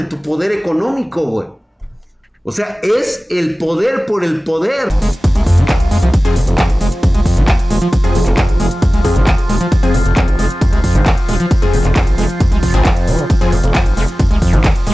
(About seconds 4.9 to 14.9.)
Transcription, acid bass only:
5.02 5.08 G#3 loud
5.24 5.28 F2 loud
5.35 5.41 G#3 medium
5.47 5.59 F2 medium
5.58 5.64 F3 medium
5.69 5.78 D#2 medium
5.91 5.97 G#3 loud
6.02 6.09 F3 medium
6.14 6.17 F2 loud
6.25 6.38 F2 medium
6.36 6.40 D#3 medium
6.47 6.53 F1 medium
6.58 6.68 F2 medium
6.81 6.87 G#3 loud
7.03 7.07 F2 loud
7.14 7.21 G#3 medium
7.26 7.38 F2 medium
7.37 7.43 F3 medium
7.48 7.57 D#2 medium
7.70 7.77 G#3 loud
7.82 7.88 F3 medium
7.93 7.96 F2 loud
8.04 8.17 F2 medium
8.15 8.19 D#3 medium
8.26 8.32 F1 medium
8.37 8.47 F2 medium
8.60 8.66 G#3 loud
8.82 8.86 F2 loud
8.93 9.00 G#3 medium
9.05 9.17 F2 medium
9.16 9.22 F3 medium
9.27 9.36 D#2 medium
9.49 9.56 G#3 loud
9.60 9.67 F3 medium
9.72 9.75 F2 loud
9.83 9.96 F2 medium
9.94 9.98 D#3 medium
10.05 10.11 F1 medium
10.17 10.26 F2 medium
10.39 10.45 G#3 loud
10.61 10.65 F2 loud
10.73 10.79 G#3 medium
10.84 10.96 F2 medium
10.95 11.01 F3 medium
11.06 11.15 D#2 medium
11.29 11.35 G#3 loud
11.40 11.46 F3 medium
11.51 11.55 F2 loud
11.62 11.75 F2 medium
11.73 11.77 D#3 medium
11.85 11.91 F1 medium
11.96 12.05 F2 medium
12.18 12.24 G#3 loud
12.41 12.44 F2 loud
12.52 12.58 G#3 medium
12.63 12.76 F1 medium
12.74 12.87 D#2 medium
12.85 13.09 F2 medium
13.08 13.20 F3 medium
13.19 13.25 C3 medium
13.30 13.34 F2 loud
13.41 13.54 F2 medium
13.52 13.56 D#3 medium
13.64 13.70 F1 medium
13.75 13.84 F2 medium
13.97 14.03 G#3 loud
14.20 14.23 F2 loud
14.31 14.37 G#3 medium
14.42 14.55 F2 medium
14.53 14.59 F3 medium
14.64 14.74 D#2 medium
14.87 14.93 G#3 loud

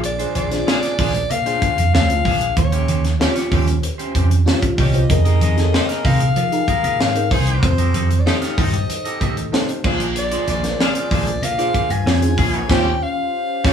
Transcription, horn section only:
0.67 0.77 D4 loud
0.67 0.77 F4 loud
0.67 0.77 G#4 loud
0.98 1.12 D4 medium
0.98 1.12 F4 medium
0.98 1.12 G#4 medium
2.26 2.46 D4 medium
2.26 2.46 F4 medium
2.26 2.46 G#4 loud
3.20 3.30 G3 medium
3.20 3.30 C#4 loud
3.20 3.30 G4 loud
3.52 3.65 G3 medium
3.52 3.65 C#4 medium
3.52 3.65 G4 medium
4.78 4.99 G3 medium
4.78 4.99 C#4 medium
4.78 4.99 G4 loud
5.74 5.84 C4 loud
5.74 5.83 D#4 medium
5.74 5.84 G4 loud
6.05 6.18 C4 medium
6.05 6.18 D#4 medium
6.05 6.18 G4 medium
7.32 7.72 C4 medium
7.32 7.72 D#4 medium
7.32 7.72 G#4 loud
8.26 8.36 C4 loud
8.26 8.36 D#4 loud
8.26 8.36 G4 loud
8.58 8.72 C4 medium
8.58 8.72 D#4 medium
8.58 8.72 G4 medium
9.85 10.05 D4 medium
9.85 10.05 F4 medium
9.85 10.05 G#4 loud
10.80 10.90 D4 loud
10.80 10.90 F4 loud
10.80 10.90 G#4 loud
11.12 11.25 D4 medium
11.12 11.25 F4 medium
11.12 11.25 G#4 medium
12.38 12.65 C#4 medium
12.38 12.65 F4 loud
12.38 12.65 G#4 loud
12.69 12.86 G3 loud
12.69 12.86 C#4 medium
12.69 12.86 G4 loud
13.65 13.73 G3 loud
13.65 13.73 C#4 loud
13.65 13.73 G4 loud

